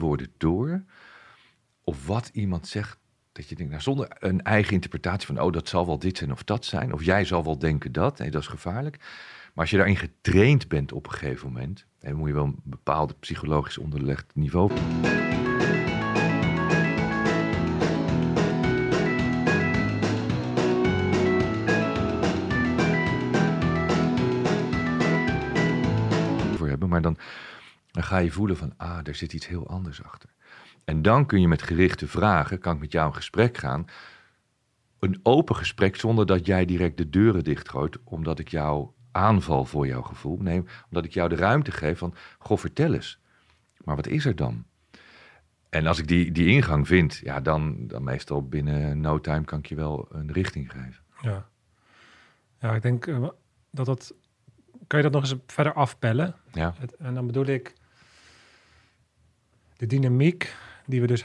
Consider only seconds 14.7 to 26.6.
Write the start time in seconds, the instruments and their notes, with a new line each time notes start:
14.76 upright bass E1, clean electric guitar E2 B2, steel-string acoustic guitar E2, kick, snare, ride
14.91 ride
15.04 clean electric guitar E2 B2 G#5, steel-string acoustic guitar E3 G#3 B3 E4, snare, ride
15.18 steel-string acoustic guitar B3 E4, clean electric guitar E5, ride
15.31 upright bass C#2, clean electric guitar E2 C#3 F#5, steel-string acoustic guitar B2, kick, ride
15.46 clean electric guitar C#5, ride
15.60 upright bass B1, clean electric guitar E2 D3 G#5, steel-string acoustic guitar E3 G#3 B3 E4, snare, ride
15.74 steel-string acoustic guitar B3 E4, clean electric guitar E5, snare, ride
15.87 upright bass A1, clean electric guitar A2 E3 F#5, steel-string acoustic guitar A2, kick, snare, ride
16.01 clean electric guitar C#5, ride
16.15 clean electric guitar A2 E3 G#5, steel-string acoustic guitar E3 A3 C#4 E4, snare, ride
16.29 steel-string acoustic guitar C#4 E4, clean electric guitar E5, ride
16.42 upright bass E1, steel-string acoustic guitar E2, clean electric guitar A2 F#3 F#5, kick, ride
16.57 clean electric guitar C#5, ride
16.69 clean electric guitar A2 G3 G#5, steel-string acoustic guitar E3 A3 C#4 E4, snare, ride
16.84 steel-string acoustic guitar C#4 E4, clean electric guitar E5, ride
16.97 upright bass A1, clean electric guitar A2 E3 F#5, steel-string acoustic guitar A2, kick, snare, ride
17.11 clean electric guitar C#5, snare, ride
17.24 clean electric guitar A2 E3 E5, steel-string acoustic guitar E3 A3 C#4 E4, snare, ride
17.39 steel-string acoustic guitar C#4 E4, ride
17.53 upright bass E1, steel-string acoustic guitar E2, clean electric guitar A2 F#3, kick, ride
17.67 ride
17.80 clean electric guitar A2 G3, steel-string acoustic guitar E3 A3 C#4 E4, snare, ride
17.94 steel-string acoustic guitar C#4 E4, ride
18.08 upright bass E1, steel-string acoustic guitar E2, clean electric guitar E2 B2, kick, snare, ride
18.22 ride
18.36 clean electric guitar E2 B2, steel-string acoustic guitar E3 G#3 B3 E4, snare, ride
18.49 steel-string acoustic guitar B3 E4, ride
18.63 upright bass B1, clean electric guitar E2 C#3 F#5, steel-string acoustic guitar B2, kick, snare, ride
18.77 ride
18.91 clean electric guitar E2 D3, steel-string acoustic guitar E3 G#3 B3 E4, snare, ride
19.05 steel-string acoustic guitar B3 E4, clean electric guitar E5, ride
19.18 upright bass E1, clean electric guitar E2 B2, steel-string acoustic guitar E2, kick, snare, ride
19.33 ride
19.46 upright bass F#1, clean electric guitar E2 B2 G#5, steel-string acoustic guitar E3 G#3 B3 E4, snare, ride
19.60 steel-string acoustic guitar B3 E4, clean electric guitar E5, ride
19.74 upright bass G#1, clean electric guitar E2 C#3, steel-string acoustic guitar G#2, kick, snare, ride
19.89 ride
20.01 upright bass A1, clean electric guitar E2 D3, steel-string acoustic guitar A2, snare, ride
20.17 snare, ride
20.30 upright bass B1, clean electric guitar B2 F#3, steel-string acoustic guitar B2, kick, ride
20.43 ride
20.57 clean electric guitar B2 F#3, steel-string acoustic guitar F#3 B3 D#4 F#4, snare, ride
20.71 steel-string acoustic guitar D#4 F#4, ride
20.84 upright bass F#1, steel-string acoustic guitar F#2, clean electric guitar B2 G#3 F#5, kick, ride
20.99 ride
21.12 clean electric guitar B2 A3, steel-string acoustic guitar F#3 B3 D#4 F#4, snare, ride
21.26 steel-string acoustic guitar D#4 F#4, clean electric guitar E5, ride
21.40 upright bass A1, clean electric guitar A2 E3, steel-string acoustic guitar A2, kick, ride
21.54 ride
21.67 clean electric guitar A2 E3 G#5, steel-string acoustic guitar E3 A3 C#4 E4, snare, ride
21.81 steel-string acoustic guitar C#4 E4, clean electric guitar E5, ride
21.95 upright bass E1, steel-string acoustic guitar G#2, clean electric guitar A2 F#3, kick, ride
22.09 ride
22.23 steel-string acoustic guitar F#2, clean electric guitar A2 G3, snare, ride
22.36 ride
22.50 upright bass E1, clean electric guitar E2 B2 D5, steel-string acoustic guitar E2, kick, ride
22.64 clean electric guitar E5, snare, ride
22.78 clean electric guitar E2 B2 G5, steel-string acoustic guitar E3 G#3 B3 E4, snare, ride
22.93 steel-string acoustic guitar B3 E4, clean electric guitar B5, ride
23.06 upright bass B1, clean electric guitar E2 C#3, steel-string acoustic guitar B2, kick, ride
23.20 ride
23.34 clean electric guitar E2 D3 G5, steel-string acoustic guitar E3 G#3 B3 E4, snare, ride
23.48 steel-string acoustic guitar B3 E4, clean electric guitar E5, ride
23.61 upright bass E1, clean electric guitar E2 B2 D5, steel-string acoustic guitar E2, kick, ride
23.75 clean electric guitar E5, ride
23.89 clean electric guitar E2 B2, steel-string acoustic guitar E3 G#3 B3 E4, snare, ride
24.03 steel-string acoustic guitar B3 E4, ride
24.16 upright bass B1, clean electric guitar E2 C#3, steel-string acoustic guitar B2, kick, ride
24.32 ride
24.45 clean electric guitar E2 D3, steel-string acoustic guitar E3 G#3 B3 E4, snare, ride
24.59 steel-string acoustic guitar B3 E4, ride
24.73 upright bass E2, steel-string acoustic guitar E2, clean electric guitar E2 B2 E5, kick, ride
24.86 clean electric guitar D5, ride
25.00 clean electric guitar E2 B2 E5, steel-string acoustic guitar E3 G#3 B3 E4, snare, ride
25.14 steel-string acoustic guitar B3 E4, clean electric guitar B5, ride
25.27 upright bass C#2, clean electric guitar E2 C#3 G5, steel-string acoustic guitar B2, kick, ride
25.41 ride
25.55 upright bass B1, clean electric guitar E2 D3 B5, steel-string acoustic guitar E3 G#3 B3 E4, snare, ride
25.69 steel-string acoustic guitar B3 E4, ride
25.84 upright bass A1, clean electric guitar A2 E3, steel-string acoustic guitar A2, kick, ride
25.97 ride
26.11 upright bass A1, clean electric guitar A2 E3, steel-string acoustic guitar E3 A3 C#4 E4, snare, ride
26.25 steel-string acoustic guitar C#4 E4, ride
26.39 upright bass G#1, steel-string acoustic guitar G#2, clean electric guitar A2 F#3, kick, snare, ride
26.53 ride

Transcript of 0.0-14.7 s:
woorden door, of wat iemand zegt, dat je denkt, nou, zonder een eigen interpretatie van, oh, dat zal wel dit zijn of dat zijn, of jij zal wel denken dat, nee, dat is gevaarlijk. Maar als je daarin getraind bent op een gegeven moment, en daar moet je wel een bepaald psychologisch onderlegd niveau